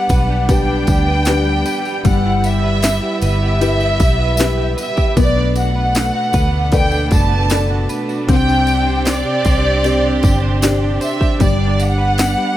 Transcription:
Already playing: clean electric guitar G3 B3 D4 G4 B4, felt piano G3, string section G3 B3 D4, violin section F#5
0.09 fingered electric bass B1, clean electric guitar B4, kick, ride, tambourine
0.30 clean electric guitar G4
0.49 clean electric guitar G3, felt piano D4 G4 B4, violin section G5, kick, ride, tambourine
0.69 clean electric guitar D4
0.87 fingered electric bass D2, clean electric guitar G4, kick, ride, tambourine
0.91 violin section G5
1.08 clean electric guitar B4
1.25 clean electric guitar B3, felt piano D4 G4 B4, snare, ride, tambourine
1.47 clean electric guitar G4
1.66 clean electric guitar B4, ride, tambourine
1.85 clean electric guitar G4, tambourine
2.05 fingered electric bass G1, felt piano G3, clean electric guitar G3, string section B3 E4, violin section F#5, kick, ride, tambourine
2.25 clean electric guitar E4
2.44 clean electric guitar G4, violin section E5, ride, tambourine
2.64 clean electric guitar B4
2.83 clean electric guitar E4, snare, ride, tambourine
3.03 clean electric guitar G4
3.21 fingered electric bass G1, clean electric guitar B4, violin section E5, ride, tambourine
3.42 clean electric guitar G4
3.61 clean electric guitar G3, felt piano E4 G4 B4, ride, tambourine
3.80 clean electric guitar E4, tambourine
4.00 fingered electric bass B1, clean electric guitar G4, kick, ride, tambourine
4.19 clean electric guitar B4
4.37 felt piano E4 G4 B4, clean electric guitar E4, snare, ride, tambourine
4.58 clean electric guitar G4
4.77 clean electric guitar B4, ride, tambourine
4.81 violin section E5
4.96 clean electric guitar G4, kick, tambourine
5.15 fingered electric bass B1, clean electric guitar B2, string section A3 B3 D4, felt piano B3, kick, ride, tambourine
5.21 violin section D5
5.36 clean electric guitar D4
5.56 clean electric guitar F#4, violin section F#5, ride, tambourine
5.76 clean electric guitar B4
5.95 clean electric guitar A3, snare, ride, tambourine
6.15 clean electric guitar F#4
6.33 fingered electric bass D2, clean electric guitar B4, kick, ride, tambourine
6.72 clean electric guitar B2, felt piano A4 B4 D5, violin section G5, kick, ride, tambourine
6.92 clean electric guitar D4, tambourine
7.11 fingered electric bass F#1, clean electric guitar F#4, violin section A5, kick, ride, tambourine
7.31 clean electric guitar B4
7.50 clean electric guitar A3, felt piano A4 B4 D5, snare, ride, tambourine
7.70 clean electric guitar F#4
7.89 clean electric guitar B4, ride, tambourine
8.09 clean electric guitar F#4, tambourine
8.29 fingered electric bass C2, string section C3 C4 G4, clean electric guitar C4, felt piano C4, violin section G5, kick, ride, tambourine
8.48 clean electric guitar D4, tambourine
8.67 clean electric guitar G4, ride, tambourine
8.87 clean electric guitar C5
9.05 clean electric guitar D4, violin section D5, snare, ride, tambourine
9.25 clean electric guitar G4
9.45 fingered electric bass C2, clean electric guitar C5, kick, ride, tambourine
9.65 clean electric guitar G4
9.84 clean electric guitar C4, felt piano G4 C5 D5, ride, tambourine
10.04 clean electric guitar D4
10.23 fingered electric bass G1, clean electric guitar G4, kick, ride, tambourine
10.42 clean electric guitar C5
10.62 clean electric guitar D4, felt piano G4 C5 D5, snare, ride, tambourine
10.81 clean electric guitar G4
11.01 clean electric guitar C5, violin section E5, ride, tambourine
11.20 clean electric guitar G4, kick, tambourine
11.39 fingered electric bass G1, clean electric guitar G3, string section G3 B3, felt piano G3, kick, ride, tambourine
11.43 violin section D5
11.58 clean electric guitar D4
11.78 clean electric guitar G4, violin section F#5, ride, tambourine
11.98 clean electric guitar B4
12.18 clean electric guitar B3, snare, ride, tambourine
12.37 clean electric guitar G4

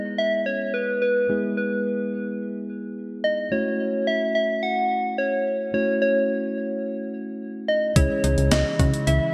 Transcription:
Already playing: tine electric piano G#3 B3 E4 G#4, soft synth lead D#5
0.18 soft synth lead E5
0.46 soft synth lead C#5
0.74 soft synth lead B4
1.02 soft synth lead B4
1.29 tine electric piano G#3 B3 E4 G#4
1.57 soft synth lead B4
3.24 soft synth lead D#5
3.52 tine electric piano A3 C#4 E4 F#4, soft synth lead C#5
4.07 soft synth lead E5
4.35 soft synth lead E5
4.63 soft synth lead F#5
5.18 soft synth lead C#5
5.74 tine electric piano A3 C#4 E4 F#4, soft synth lead C#5
6.02 soft synth lead C#5
7.68 soft synth lead D#5
7.96 fm bass C#2, analog synth pad C#3 E3 G#3 E4, tine electric piano G#3 C#4 E4 G#4, synth arpeggio sound E4, soft synth lead C#5, kick, closed hi-hat
8.24 fm bass C#2, synth arpeggio sound D#4, closed hi-hat
8.38 fm bass C#2, closed hi-hat
8.51 fm bass C#2, synth arpeggio sound E4, soft synth lead D#5, snare, closed hi-hat
8.79 fm bass C#3, synth arpeggio sound F#4, kick, closed hi-hat
8.94 closed hi-hat
9.07 fm bass C#2, synth arpeggio sound E4, soft synth lead E5, closed hi-hat

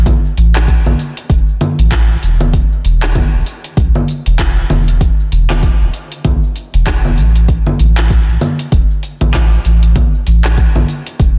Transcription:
Already playing: sub bass A1
0.06 kick, closed hi-hat, low conga, cabasa
0.25 cabasa
0.37 sub bass A1, closed hi-hat, cabasa
0.55 clap, closed hi-hat, cabasa
0.68 kick, closed hi-hat, cabasa
0.86 sub bass A1, low conga, cabasa
0.99 closed hi-hat, cabasa
1.17 closed hi-hat, cabasa
1.30 sub bass E1, kick, closed hi-hat, cabasa
1.49 cabasa
1.61 closed hi-hat, low conga, cabasa
1.79 sub bass A1, closed hi-hat, cabasa
1.91 kick, clap, closed hi-hat, cabasa
2.10 cabasa
2.23 sub bass E1, closed hi-hat, cabasa
2.41 closed hi-hat, low conga, cabasa
2.53 kick, closed hi-hat, cabasa
2.72 cabasa
2.84 sub bass E1, closed hi-hat, cabasa
3.02 clap, closed hi-hat, cabasa
3.15 kick, closed hi-hat, low conga, cabasa
3.33 sub bass E1, cabasa
3.46 closed hi-hat, cabasa
3.64 closed hi-hat, cabasa
3.77 sub bass B1, kick, closed hi-hat, cabasa
3.95 low conga, cabasa
4.08 closed hi-hat, cabasa
4.26 sub bass E1, closed hi-hat, cabasa
4.39 kick, clap, closed hi-hat, cabasa
4.58 cabasa
4.70 sub bass E1, closed hi-hat, low conga, cabasa
4.88 closed hi-hat, cabasa
5.01 kick, closed hi-hat, cabasa
5.20 cabasa
5.32 sub bass E1, closed hi-hat, cabasa
5.50 clap, closed hi-hat, low conga, cabasa
5.63 kick, closed hi-hat, cabasa
5.81 sub bass E1, cabasa
5.94 closed hi-hat, cabasa
6.12 closed hi-hat, cabasa
6.25 sub bass B1, kick, closed hi-hat, low conga, cabasa
6.43 cabasa
6.56 closed hi-hat, cabasa
6.74 sub bass E1, closed hi-hat, cabasa
6.87 kick, clap, closed hi-hat, cabasa
7.05 low conga, cabasa
7.17 sub bass A1, closed hi-hat, cabasa
7.36 closed hi-hat, cabasa
7.48 kick, closed hi-hat, cabasa
7.66 low conga, cabasa
7.79 sub bass A1, closed hi-hat, cabasa
7.97 clap, closed hi-hat, cabasa
8.10 kick, closed hi-hat, cabasa
8.28 sub bass A1, cabasa
8.41 closed hi-hat, low conga, cabasa
8.59 closed hi-hat, cabasa
8.72 sub bass E1, kick, closed hi-hat, cabasa
8.91 cabasa
9.03 closed hi-hat, cabasa
9.21 sub bass A1, closed hi-hat, low conga, cabasa
9.34 kick, clap, closed hi-hat, cabasa
9.53 cabasa
9.65 sub bass A1, closed hi-hat, cabasa
9.83 closed hi-hat, cabasa
9.96 kick, closed hi-hat, low conga, cabasa
10.14 cabasa
10.27 sub bass A1, closed hi-hat, cabasa
10.44 clap, closed hi-hat, cabasa
10.57 kick, closed hi-hat, cabasa
10.76 sub bass A1, low conga, cabasa
10.88 closed hi-hat, cabasa
11.07 closed hi-hat, cabasa
11.19 sub bass E1, kick, closed hi-hat, cabasa

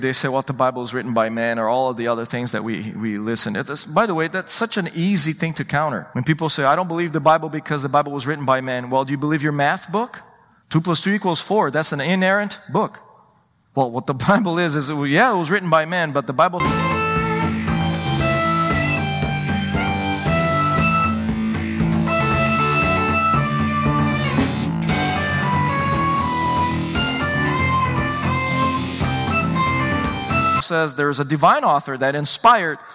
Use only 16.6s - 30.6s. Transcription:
16.64 fingered electric bass A1, distorted electric guitar A2 E3 A3, lead electric guitar A4, kick, floor tom
16.79 lead electric guitar C5
16.91 lead electric guitar A4, floor tom
17.16 kick
17.41 distorted electric guitar A2 E3 A3, floor tom
17.68 fingered electric bass A1, lead electric guitar G5, kick
17.81 floor tom
17.95 lead electric guitar G5
18.05 fingered electric bass C#2
18.19 lead electric guitar E5, kick, floor tom
18.44 fingered electric bass A1
18.69 fingered electric bass G1, distorted electric guitar G2 D3 G3, kick, floor tom
18.97 lead electric guitar G5, floor tom
19.22 kick
19.47 distorted electric guitar G2 D3 G3, floor tom
19.74 fingered electric bass G2, lead electric guitar G5, kick
19.87 floor tom
20.26 fingered electric bass E2, lead electric guitar E5, kick, floor tom
20.50 fingered electric bass G1
20.76 fingered electric bass A1, distorted electric guitar A2 E3 A3, lead electric guitar E5, kick, floor tom
21.04 floor tom
21.29 kick
21.53 distorted electric guitar A2 E3 A3, floor tom
21.80 fingered electric bass A1, kick
21.92 floor tom
22.08 lead electric guitar E5
22.19 fingered electric bass C#2, lead electric guitar A4
22.31 lead electric guitar E5, kick, floor tom
22.47 lead electric guitar E5
22.56 fingered electric bass D2, distorted electric guitar D3 A3 D4, lead electric guitar A4
22.72 lead electric guitar E5
22.82 fingered electric bass F#2, lead electric guitar E5, kick, floor tom
22.97 lead electric guitar A4
23.08 lead electric guitar E5, floor tom
23.33 distorted electric guitar D3 A3 D4, lead electric guitar D5, kick, mid tom
23.59 floor tom
23.85 fingered electric bass D3, kick
23.99 floor tom
24.11 fingered electric bass C#2
24.37 fingered electric bass B1, kick, snare, floor tom
24.64 fingered electric bass A1
24.88 fingered electric bass G1, distorted electric guitar G2 D3 G3, lead electric guitar F#5, kick, floor tom, crash
25.14 distorted electric guitar D3 G3, lead electric guitar D5, floor tom
25.28 fingered electric bass F#1
25.39 distorted electric guitar G2 D3 G3, lead electric guitar B4
25.53 fingered electric bass G1, floor tom
25.65 distorted electric guitar D3 G3
25.69 lead electric guitar C#5
25.79 fingered electric bass F#1, floor tom
25.91 fingered electric bass E1, distorted electric guitar E2 B2 E3, kick
25.95 lead electric guitar C#5
26.17 fingered electric bass E1, distorted electric guitar B2 E3, lead electric guitar B4, floor tom
26.43 fingered electric bass E1, distorted electric guitar E2 B2 E3
26.56 floor tom
26.69 fingered electric bass E1
26.94 fingered electric bass F1, distorted electric guitar F2 C3 F3, lead electric guitar F5, kick, floor tom
27.20 distorted electric guitar C3 F3, lead electric guitar D5, floor tom
27.34 fingered electric bass D2
27.45 distorted electric guitar F2 C3 F3, lead electric guitar C5
27.59 fingered electric bass F1, floor tom
27.72 distorted electric guitar C3 F3
27.85 fingered electric bass C2, lead electric guitar B4, floor tom
27.96 lead electric guitar D5, kick
28.22 fingered electric bass F1, distorted electric guitar F3, lead electric guitar C5, floor tom
28.26 distorted electric guitar C3
28.49 fingered electric bass F1, distorted electric guitar F2 C3 F3
28.62 floor tom
28.75 fingered electric bass B1
29.00 fingered electric bass C2, distorted electric guitar C3 G3 C4, kick, floor tom
29.04 lead electric guitar G5
29.27 distorted electric guitar G3 C4, lead electric guitar E5, floor tom
29.39 fingered electric bass A1
29.52 distorted electric guitar C3 G3 C4, lead electric guitar C5
29.65 fingered electric bass C2, floor tom
29.78 distorted electric guitar G3 C4, lead electric guitar D5
29.91 fingered electric bass G2, floor tom
30.04 lead electric guitar G5, kick
30.29 fingered electric bass C2, distorted electric guitar G3 C4, lead electric guitar E5, floor tom
30.55 fingered electric bass C2, distorted electric guitar C3 G3, lead electric guitar C5

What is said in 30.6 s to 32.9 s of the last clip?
says there is a divine author that inspired